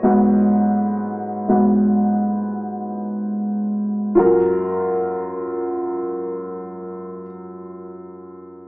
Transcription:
X:1
M:4/4
L:1/8
Q:1/4=53
K:F#
V:1 name="Upright piano"
d6 z2 | [EFA]8 |]
V:2 name="Upright piano" clef=bass
[G,,F,B,]3 [G,,F,B,] z4 | F,,8 |]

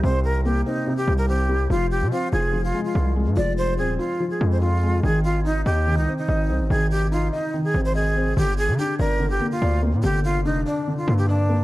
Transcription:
X:1
M:4/4
L:1/16
Q:1/4=144
K:Fdor
V:1 name="Flute"
c2 B2 G2 E3 G2 B G4 | F2 G2 F2 A3 F2 F4- F | d2 c2 A2 F3 A2 c F4 | A2 F2 E2 G3 E2 E4- E |
A2 G2 F2 E3 A2 c A4 | G2 A2 G2 B3 G2 F4- F | G2 F2 E2 D3 F2 G D4 |]
V:2 name="Felt piano"
[C,G,C]4 B,2 C2 C,2 G,2 C2 G,2 | F,4 C2 F2 F,2 A,2 F2 A,2 | F,4 C2 F2 F,2 A,2 F2 A,2 | E,4 E2 e2 E,2 C2 e2 C2 |
E,4 E2 e2 E,2 C2 e2 C2 | D,4 D2 d2 D,2 B,2 d2 B,2 | D,4 D2 d2 D,2 B,2 d2 B,2 |]
V:3 name="808-style bass" clef=bass
C,,6 z4 C,,6 | F,,,3 C, z2 F,,,4 z2 C,,3 A,, | F,,,4 E,,,2 z4 F,,6 | A,,,6 E,,3 C,, z2 A,,,2 C,, A,,, |
A,,,6 z4 A,,,6 | G,,,3 D, z2 G,,,4 z2 D,,3 B,, | G,,,4 F,,,2 z4 G,,6 |]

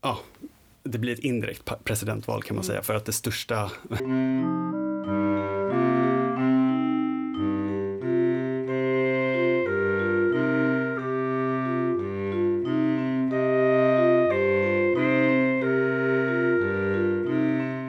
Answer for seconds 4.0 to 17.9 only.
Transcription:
X:1
M:7/8
L:1/8
Q:1/4=91
K:Cm
V:1 name="Clarinet"
z F, G, G,2 B,2 | C4 z3 | c3 B2 B2 | G4 z3 |
e3 c2 c2 | B6 z |]
V:2 name="Vibraphone"
C E2 E G F G | C E2 E G F G | G2 F G F E C | G2 F G F E C |
G2 F G F E C | G2 F G F E C |]
V:3 name="Cello" clef=bass
C, z2 G,,2 C,2 | C, z2 G,,2 C,2 | C,3 G,,2 C,2 | C,3 G,,2 C,2 |
C,3 G,,2 C,2 | C,3 G,,2 C,2 |]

